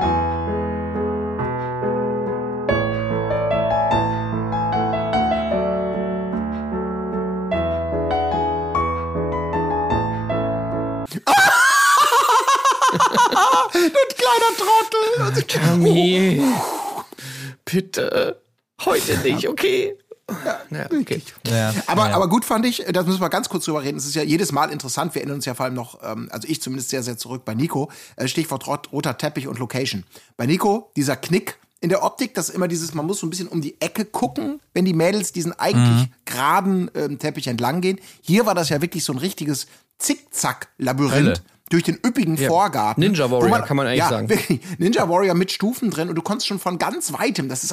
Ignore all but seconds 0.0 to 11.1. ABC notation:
X:1
M:3/4
L:1/8
Q:1/4=148
K:A
V:1 name="Grand piano"
g6- | g4- g z | c3 d e g | a3 g f e |
f e d4- | d6 | e3 f g2 | c'3 b a g |
a2 e4 |]
V:2 name="Grand piano"
E,,2 [G,B,G]2 [G,B,G]2 | B,,2 [G,B,G]2 [G,B,G]2 | A,,,2 [E,A,A]2 [E,A,A]2 | A,,,2 [E,A,A]2 [E,A,A]2 |
D,,2 [F,A,A]2 [F,A,A]2 | D,,2 [F,A,A]2 [F,A,A]2 | E,,2 [E,DG]2 [E,DG]2 | E,,2 [E,DG]2 [E,DG]2 |
A,,,2 [E,CA]2 [E,CA]2 |]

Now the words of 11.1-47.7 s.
du kleiner Trottel. Tommy, bitte, heute nicht, okay? Ja, okay. Ja. Aber, ja. aber gut fand ich, das müssen wir ganz kurz drüber reden. Es ist ja jedes Mal interessant. Wir erinnern uns ja vor allem noch, ähm, also ich zumindest sehr, sehr zurück bei Nico. Äh, Stichwort rot, roter Teppich und Location. Bei Nico, dieser Knick in der Optik, das ist immer dieses, man muss so ein bisschen um die Ecke gucken, wenn die Mädels diesen eigentlich geraden ähm, Teppich entlang gehen. Hier war das ja wirklich so ein richtiges Hölle. Zickzack-Labyrinth. Durch den üppigen Vorgarten. Ninja Warrior, kann man eigentlich ja, sagen. Wirklich, Ninja Warrior mit Stufen drin und du konntest schon von ganz weitem, das ist